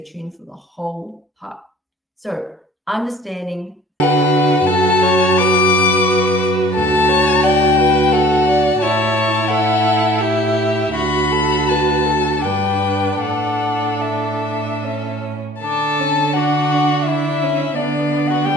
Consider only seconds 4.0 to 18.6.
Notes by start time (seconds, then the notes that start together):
Already playing: D3 F#4
4.01 B4 F#5
4.66 F#2 A4 A5
5.02 C#5
5.38 B4 D6
6.75 D2 F#4 A4 A5
7.08 C#5
7.44 D5 G5
7.79 B4
8.13 A4 F#5
8.48 D5
8.81 A2 E4 C#5 A5
9.48 A4 F#5
10.19 G4 E5
10.94 D2 F#4 B5
11.32 A4
11.69 B4 A5
12.05 A4
12.41 G2 D4 B4 G5
13.22 A2 A4 F#5
14.02 E5
14.83 C#4
15.61 D3 D4 A4 A5
16.00 C#4
16.33 D4 F#4 F#5
17.04 D4 E5
17.08 E4
17.43 C#4
17.76 D3 B3 D4 D5
18.28 F#4 F#5
18.45 G3 G4 G5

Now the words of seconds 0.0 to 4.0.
tuned for the whole part. So, understanding